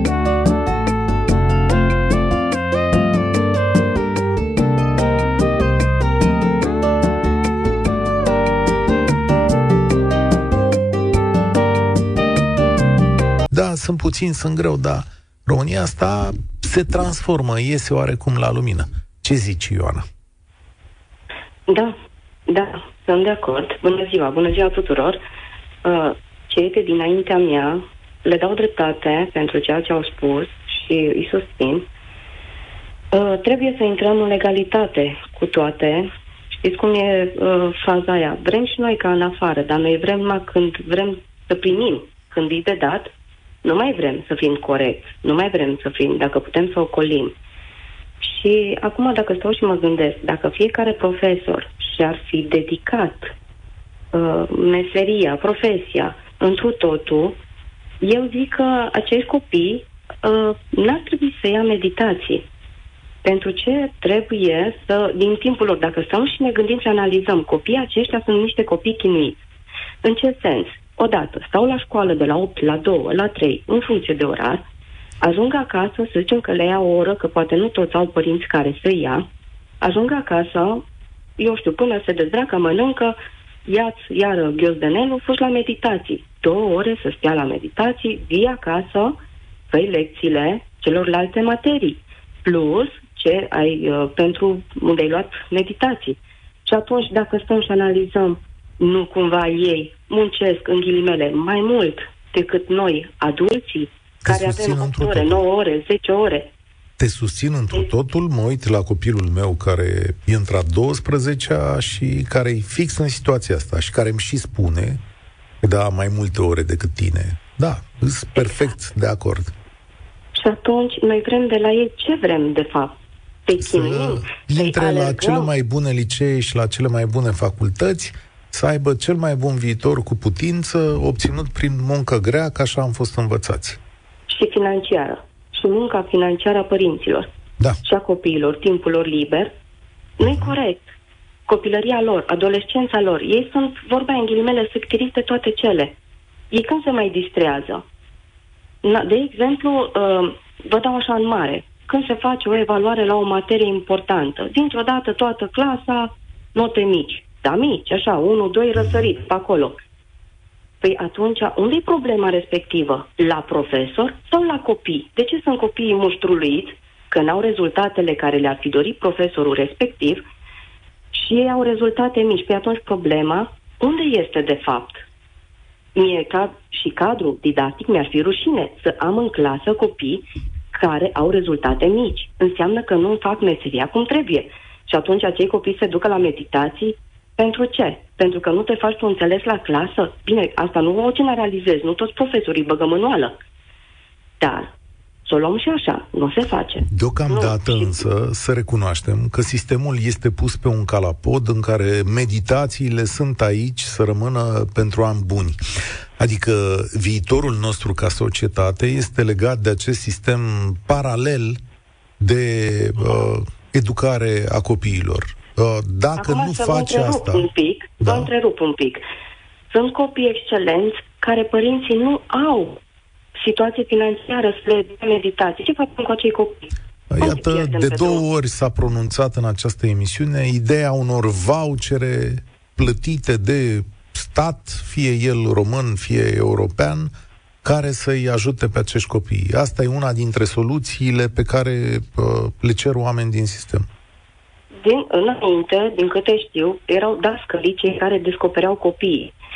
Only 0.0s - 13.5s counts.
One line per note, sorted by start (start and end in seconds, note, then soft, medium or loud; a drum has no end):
0.00 0.61 D2 medium
0.00 0.25 A4 medium
0.05 0.25 D3 medium
0.05 0.25 A3 medium
0.05 0.26 D4 medium
0.05 0.25 F#4 medium
0.05 0.51 F#4 medium
0.05 high bongo medium
0.05 claves medium
0.05 maracas medium
0.25 0.45 A3 soft
0.25 0.66 D4 medium
0.25 0.46 D4 soft
0.25 0.46 F#4 soft
0.25 high conga soft
0.25 maracas soft
0.46 0.66 D3 medium
0.46 0.66 A3 medium
0.46 0.66 D4 medium
0.46 0.65 F#4 medium
0.46 1.30 A4 medium
0.46 high bongo medium
0.46 high conga loud
0.46 maracas medium
0.66 1.05 A1 medium
0.66 0.86 A3 soft
0.66 0.86 D4 soft
0.66 0.86 F#4 soft
0.66 1.07 F#4 medium
0.66 high bongo soft
0.66 high conga soft
0.66 maracas soft
0.87 muted nylon-string guitar stroke medium
0.87 high bongo medium
0.87 high conga soft
0.87 claves medium
0.87 maracas medium
1.08 1.27 G1 medium
1.08 1.28 A3 soft
1.08 1.28 D4 soft
1.08 1.28 F#4 soft
1.08 1.48 A4 medium
1.08 high bongo soft
1.08 high conga soft
1.08 maracas soft
1.28 2.25 F1 medium
1.28 1.69 D3 medium
1.28 1.69 A3 medium
1.28 1.70 D4 medium
1.28 1.70 F#4 medium
1.28 1.73 A4 medium
1.28 high bongo medium
1.28 low bongo medium
1.28 high conga soft
1.28 claves medium
1.28 maracas medium
1.49 1.69 F5 medium
1.49 high bongo soft
1.49 high conga soft
1.49 maracas soft
1.69 1.90 C3 medium
1.69 1.90 F3 medium
1.69 1.90 A3 medium
1.69 1.89 C4 medium
1.69 2.10 F4 medium
1.69 1.88 F4 medium
1.69 2.14 C5 loud
1.69 high bongo medium
1.69 high conga soft
1.69 maracas medium
1.90 2.10 A3 soft
1.90 2.10 C4 soft
1.90 2.10 F4 soft
1.90 high bongo soft
1.90 high conga soft
1.90 claves medium
1.90 maracas soft
2.10 2.30 C3 medium
2.10 2.31 F3 medium
2.10 2.31 A3 medium
2.10 2.31 C4 medium
2.10 2.30 F4 medium
2.10 2.31 A4 medium
2.10 2.56 D5 medium
2.10 high bongo medium
2.10 high conga medium
2.10 maracas medium
2.31 2.89 F2 medium
2.31 2.52 A3 soft
2.31 2.51 C4 soft
2.31 2.51 F4 medium
2.31 2.71 F5 medium
2.31 high bongo soft
2.31 high conga soft
2.31 maracas soft
2.52 2.76 C5 loud
2.52 muted nylon-string guitar stroke medium
2.52 high bongo medium
2.52 high conga soft
2.52 claves medium
2.52 maracas medium
2.72 2.93 A3 soft
2.72 2.92 C4 soft
2.72 2.92 F4 soft
2.72 2.92 C5 medium
2.72 3.18 D#5 loud
2.72 high conga soft
2.72 maracas soft
2.92 3.89 G2 medium
2.92 3.33 C3 medium
2.92 3.33 F3 medium
2.92 3.34 A3 medium
2.92 3.34 C4 medium
2.92 3.34 F4 medium
2.92 3.13 F5 medium
2.92 high bongo medium
2.92 low bongo medium
2.92 high conga medium
2.92 maracas medium
3.13 3.53 A4 medium
3.13 3.58 D5 loud
3.13 high bongo soft
3.13 high conga medium
3.13 maracas soft
3.34 3.54 D3 medium
3.34 3.54 G3 medium
3.34 3.54 A#3 medium
3.34 3.54 D4 medium
3.34 3.53 A4 medium
3.34 high bongo medium
3.34 high conga soft
3.34 claves medium
3.34 maracas medium
3.54 3.74 A#3 soft
3.54 3.94 D4 medium
3.54 3.74 A4 soft
3.54 3.98 C5 loud
3.54 high conga soft
3.54 maracas soft
3.75 3.95 D3 medium
3.75 3.95 G3 medium
3.75 3.95 A#3 medium
3.75 3.95 D4 medium
3.75 3.94 A4 medium
3.75 high bongo medium
3.75 high conga loud
3.75 maracas medium
3.95 4.34 G2 medium
3.95 4.16 A#3 soft
3.95 4.16 D4 soft
3.95 4.35 G4 medium
3.95 4.15 A4 medium
3.95 4.37 A#4 medium
3.95 high bongo soft
3.95 high conga soft
3.95 maracas soft
4.16 muted nylon-string guitar stroke medium
4.16 high bongo medium
4.16 high conga soft
4.16 claves medium
4.16 maracas medium
4.36 4.56 D2 medium
4.36 4.57 A#3 soft
4.36 4.57 D4 soft
4.36 4.56 A4 soft
4.36 4.77 A4 medium
4.36 high bongo soft
4.36 high conga soft
4.36 maracas soft
4.57 5.54 C2 medium
4.57 4.98 D3 medium
4.57 4.98 G3 medium
4.57 4.98 A#3 medium
4.57 4.98 D4 medium
4.57 4.98 A4 medium
4.57 5.02 A4 medium
4.57 high bongo medium
4.57 low bongo medium
4.57 high conga soft
4.57 claves medium
4.57 maracas medium
4.78 4.98 D#5 medium
4.78 high bongo soft
4.78 high conga soft
4.78 maracas soft
4.98 5.18 C3 medium
4.98 5.18 D#3 medium
4.98 5.19 A#3 medium
4.98 5.18 C4 medium
4.98 5.38 D#4 medium
4.98 5.18 G4 medium
4.98 5.42 A#4 loud
4.98 high bongo medium
4.98 high conga soft
4.98 maracas medium
5.19 5.39 A#3 soft
5.19 5.39 C4 soft
5.19 5.39 G4 medium
5.19 high bongo soft
5.19 high conga soft
5.19 claves medium
5.19 maracas soft
5.39 5.59 C3 medium
5.39 5.59 D#3 medium
5.39 5.59 A#3 medium
5.39 5.60 C4 medium
5.39 5.59 G4 medium
5.39 5.63 D#5 medium
5.39 high bongo medium
5.39 high conga medium
5.39 maracas medium
5.60 6.18 C2 medium
5.60 5.80 A#3 soft
5.60 5.80 C4 soft
5.60 5.80 G4 medium
5.60 6.04 C5 medium
5.60 6.00 D#5 medium
5.60 high bongo soft
5.60 high conga soft
5.60 maracas soft
5.80 muted nylon-string guitar stroke medium
5.80 high bongo medium
5.80 high conga soft
5.80 claves medium
5.80 maracas medium
6.00 6.20 A#3 soft
6.00 6.20 C4 soft
6.00 6.20 G4 medium
6.00 6.21 A#4 medium
6.00 6.63 A#4 loud
6.00 high conga soft
6.00 maracas soft
6.20 7.18 D2 medium
6.20 6.61 C3 medium
6.20 6.61 A#3 medium
6.20 6.62 C4 medium
6.20 6.62 G4 medium
6.20 6.41 D#5 medium
6.20 high bongo medium
6.20 low bongo medium
6.20 high conga medium
6.20 maracas medium
6.41 6.82 A4 medium
6.41 high bongo soft
6.41 high conga medium
6.41 maracas soft
6.61 6.82 D3 medium
6.61 6.82 A3 medium
6.61 6.82 D4 medium
6.61 6.82 F#4 medium
6.61 7.83 A4 medium
6.61 high bongo medium
6.61 claves medium
6.61 maracas medium
6.82 7.02 A3 soft
6.82 7.23 D4 medium
6.82 7.02 D4 soft
6.82 7.02 F#4 soft
6.82 high conga soft
6.82 maracas soft
7.02 7.23 D3 medium
7.02 7.23 A3 medium
7.02 7.22 D4 medium
7.02 7.22 F#4 medium
7.02 high bongo medium
7.02 high conga medium
7.02 maracas medium
7.23 7.62 D2 medium
7.23 7.43 A3 soft
7.23 7.44 D4 soft
7.23 7.43 F#4 soft
7.23 7.64 F#4 medium
7.23 high bongo soft
7.23 high conga soft
7.23 maracas soft
7.44 muted nylon-string guitar stroke medium
7.44 high bongo medium
7.44 high conga soft
7.44 claves medium
7.44 maracas medium
7.64 7.84 A1 medium
7.64 7.84 A3 soft
7.64 7.84 D4 soft
7.64 7.84 F#4 soft
7.64 8.05 A4 medium
7.64 high bongo soft
7.64 high conga soft
7.64 maracas soft
7.84 8.82 G1 medium
7.84 8.25 D3 medium
7.84 8.26 A3 medium
7.84 8.26 D4 medium
7.84 8.26 F#4 medium
7.84 8.30 D5 medium
7.84 high bongo medium
7.84 low bongo medium
7.84 high conga soft
7.84 claves medium
7.84 maracas medium
8.05 8.26 D5 medium
8.05 high bongo soft
8.05 high conga soft
8.05 maracas soft
8.26 8.66 D3 medium
8.26 8.66 G3 medium
8.26 8.67 A#3 medium
8.26 8.66 D4 medium
8.26 8.67 D4 medium
8.26 8.67 G4 medium
8.26 8.91 A#4 loud
8.26 high bongo medium
8.26 high conga soft
8.26 maracas medium
8.46 high conga soft
8.46 claves medium
8.46 maracas soft
8.67 8.87 G3 soft
8.67 8.87 A#3 medium
8.67 8.86 D4 medium
8.67 8.87 G4 medium
8.67 8.86 G4 medium
8.67 high bongo medium
8.67 high conga medium
8.67 maracas medium
8.87 9.46 D2 medium
8.87 9.07 G3 medium
8.87 9.07 A#3 medium
8.87 9.07 D4 medium
8.87 9.07 G4 medium
8.87 9.28 A#4 medium
8.87 9.11 C5 medium
8.87 high bongo soft
8.87 high conga soft
8.87 maracas soft
9.08 9.50 A#4 loud
9.08 muted nylon-string guitar stroke medium
9.08 high bongo medium
9.08 high conga soft
9.08 low conga medium
9.08 claves medium
9.08 maracas medium
9.28 9.48 G3 medium
9.28 9.49 A#3 medium
9.28 9.69 D4 loud
9.28 9.49 D4 medium
9.28 9.49 G4 medium
9.28 high conga soft
9.28 low conga medium
9.28 maracas soft
9.49 10.46 C2 medium
9.49 9.89 G3 medium
9.49 9.90 A#3 medium
9.49 9.90 D4 medium
9.49 9.90 G4 medium
9.49 9.88 A4 medium
9.49 high bongo soft
9.49 low bongo medium
9.49 high conga soft
9.49 maracas medium
9.70 10.10 G4 medium
9.70 high bongo soft
9.70 high conga medium
9.70 maracas soft
9.90 10.31 C3 medium
9.90 10.30 D#3 medium
9.90 10.31 G3 medium
9.90 10.31 C4 medium
9.90 10.31 G4 medium
9.90 10.69 G4 medium
9.90 high bongo medium
9.90 high conga soft
9.90 claves medium
9.90 maracas medium
10.11 10.51 D#4 medium
10.11 high conga soft
10.11 maracas soft
10.31 10.51 D#3 medium
10.31 10.51 G3 medium
10.31 10.51 C4 medium
10.31 10.50 G4 medium
10.31 high bongo medium
10.31 high conga loud
10.31 maracas medium
10.51 11.09 G2 loud
10.51 10.71 D#3 medium
10.51 10.71 G3 medium
10.51 10.71 C4 medium
10.51 10.72 G4 medium
10.51 10.92 C5 medium
10.51 high bongo soft
10.51 maracas soft
10.72 muted nylon-string guitar stroke medium
10.72 high bongo medium
10.72 high conga soft
10.72 claves medium
10.72 maracas medium
10.93 11.11 D#3 soft
10.93 11.13 G3 medium
10.93 11.13 C4 medium
10.93 11.13 G4 medium
10.93 11.33 G4 medium
10.93 high conga soft
10.93 maracas soft
11.13 12.10 G2 medium
11.13 11.53 D#3 medium
11.13 11.54 G3 medium
11.13 11.54 C4 medium
11.13 11.54 G4 medium
11.13 11.52 A4 medium
11.13 high bongo soft
11.13 low bongo medium
11.13 high conga soft
11.13 claves medium
11.13 maracas medium
11.34 11.54 D4 medium
11.34 high bongo soft
11.34 high conga medium
11.34 maracas soft
11.54 11.95 D3 medium
11.54 11.95 G3 medium
11.54 11.95 A#3 medium
11.54 11.95 D4 medium
11.54 11.96 G4 medium
11.54 11.93 A#4 loud
11.54 high bongo medium
11.54 high conga soft
11.54 maracas medium
11.75 high conga soft
11.75 claves medium
11.75 maracas soft
11.96 12.15 G3 medium
11.96 12.16 A#3 medium
11.96 12.16 D4 medium
11.96 12.16 G4 medium
11.96 12.15 G4 medium
11.96 high bongo medium
11.96 high conga medium
11.96 maracas medium
12.16 12.73 D2 loud
12.16 12.36 G3 medium
12.16 12.37 A#3 medium
12.16 12.36 D4 medium
12.16 12.36 G4 medium
12.16 12.56 A#4 medium
12.16 12.59 D#5 loud
12.16 high bongo soft
12.16 high conga soft
12.16 maracas soft
12.36 muted nylon-string guitar stroke medium
12.36 high bongo medium
12.36 high conga soft
12.36 low conga medium
12.36 claves medium
12.36 maracas medium
12.57 12.77 G3 medium
12.57 12.77 A#3 medium
12.57 12.97 D4 medium
12.57 12.78 D4 medium
12.57 12.77 G4 medium
12.57 12.80 D5 loud
12.57 high conga soft
12.57 low conga medium
12.57 maracas soft
12.77 13.46 C2 loud
12.77 13.18 G3 medium
12.77 13.18 A#3 medium
12.77 13.19 D4 medium
12.77 13.19 G4 medium
12.77 12.99 C5 loud
12.77 high bongo soft
12.77 low bongo medium
12.77 high conga soft
12.77 maracas medium
12.98 13.38 G4 medium
12.98 13.22 D5 medium
12.98 high bongo soft
12.98 high conga medium
12.98 maracas soft
13.18 13.46 C3 medium
13.18 13.46 D#3 medium
13.18 13.46 G3 medium
13.18 13.46 C4 medium
13.18 13.46 G4 medium
13.18 13.40 C5 loud
13.18 high bongo medium
13.18 claves medium
13.18 maracas medium
13.39 13.46 D#4 medium
13.39 13.46 A4 medium
13.39 high conga soft
13.39 maracas soft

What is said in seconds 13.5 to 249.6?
Da, sunt puțini, sunt greu, dar România asta se transformă, iese oarecum la lumină. Ce zici, Ioana? Da, da, sunt de acord. Bună ziua, bună ziua tuturor. Uh, cei de dinaintea mea le dau dreptate pentru ceea ce au spus și îi susțin. Uh, trebuie să intrăm în legalitate cu toate. Știți cum e uh, faza aia? Vrem și noi ca în afară, dar noi vrem numai când vrem să primim. Când e de dat, nu mai vrem să fim corect, nu mai vrem să fim, dacă putem să ocolim. Și acum, dacă stau și mă gândesc, dacă fiecare profesor și-ar fi dedicat uh, meseria, profesia, întru totul, eu zic că acești copii uh, n-ar trebui să ia meditații. Pentru ce trebuie să, din timpul lor, dacă stăm și ne gândim și analizăm, copiii aceștia sunt niște copii chinuiți. În ce sens? Odată, stau la școală de la 8 la 2, la 3, în funcție de orar, ajung acasă, să zicem că le ia o oră, că poate nu toți au părinți care să ia, ajung acasă, eu știu, până se dezbracă, mănâncă, ia-ți iară ghios de nelu, fugi la meditații. Două ore să stea la meditații, vii acasă, făi lecțiile celorlalte materii, plus ce ai uh, pentru unde ai luat meditații. Și atunci, dacă stăm și analizăm, nu cumva ei muncesc, în ghilimele, mai mult decât noi, adulții, Te care avem 8 ore, 9 ore, 10 ore. Te susțin într totul, mă uit la copilul meu care e într-a 12-a și care e fix în situația asta și care îmi și spune că da, mai multe ore decât tine. Da, sunt perfect exact. de acord. Și atunci noi vrem de la ei ce vrem, de fapt? Te chinuim, să intre la cele mai bune licee și la cele mai bune facultăți, să aibă cel mai bun viitor cu putință, obținut prin muncă grea, ca așa am fost învățați. Și financiară. Și munca financiară a părinților. Da. Și a copiilor, timpul lor liber. Nu e corect. Copilăria lor, adolescența lor, ei sunt, vorba în ghilimele, sectiriți de toate cele. Ei când se mai distrează? De exemplu, uh, vă dau așa în mare. Când se face o evaluare la o materie importantă, dintr-o dată toată clasa, note mici da, mici, așa, unul, doi răsărit pe acolo. Păi atunci, unde e problema respectivă? La profesor sau la copii? De ce sunt copiii muștruluiți că n-au rezultatele care le-ar fi dorit profesorul respectiv și ei au rezultate mici? Păi atunci problema, unde este de fapt? Mie ca și cadru didactic mi-ar fi rușine să am în clasă copii care au rezultate mici. Înseamnă că nu fac meseria cum trebuie. Și atunci acei copii se ducă la meditații pentru ce? Pentru că nu te faci tu înțeles la clasă? Bine, asta nu o generalizez, nu toți profesorii băgă mânuală. Dar să o luăm și așa, nu se face. Deocamdată nu, însă să recunoaștem că sistemul este pus pe un calapod în care meditațiile sunt aici să rămână pentru ani buni. Adică viitorul nostru ca societate este legat de acest sistem paralel de uh, educare a copiilor. Uh, dacă Acum nu să faci vă asta... un pic, da. vă întrerup un pic. Sunt copii excelenți care părinții nu au situație financiară să le meditație. Ce facem cu acei copii? Iată, de două drum? ori s-a pronunțat în această emisiune ideea unor vouchere plătite de stat, fie el român, fie european, care să-i ajute pe acești copii. Asta e una dintre soluțiile pe care uh, le cer oameni din sistem din, înainte, din câte știu, erau dascăliți cei care descopereau copiii